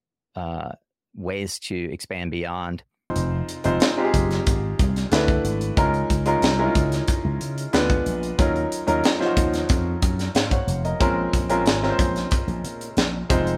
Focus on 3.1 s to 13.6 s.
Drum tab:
HH |x-xxx-xxx-xxxxxx|xxxxx-xxx-xxxxxx|xxxxx-xxx-xxxxxx|x-xxx-xxxxxxx-xx|
SD |----o--o---oo---|----o--o----o---|----oo-o---oo---|----oo-o----o---|
BD |------o-o-o--o--|o-o---o-o----o--|o-----o-o-o--o--|o-o---o-o-----o-|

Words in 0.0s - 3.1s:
uh, ways to expand beyond